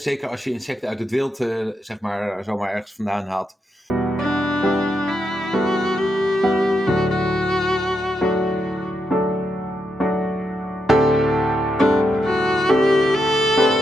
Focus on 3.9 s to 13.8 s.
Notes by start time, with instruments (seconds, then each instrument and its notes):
Already playing: grand piano E2 B2 G3 B3 E4 F#4
4.19 viola D4
4.63 grand piano G3 B3 E4 G4
5.08 viola E4
5.53 grand piano G3 B3 E4 A4, viola F#4
5.98 viola G4
6.43 grand piano G3 B3 E4 F#5
6.87 grand piano D2 A2 F#3 A3 D4 F#4, viola F#4
7.11 viola F#4
8.21 grand piano F#3 A3 D4 F#4
9.11 grand piano F#3 A3 D4 A4
10.00 grand piano F#3 A3 D4 F#4
10.89 grand piano D2 A2 A3 C4 D4 G4 A4
11.80 grand piano G3 A3 C4 D4 A4, viola D4
12.24 viola F#4
12.69 grand piano A3 C4 D4 G4 A4, viola G4
13.14 viola A4
13.57 grand piano A3 C4 D4 G4 B4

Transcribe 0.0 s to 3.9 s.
Zeker als je insecten uit het wild, uh, zeg maar, zomaar ergens vandaan haalt.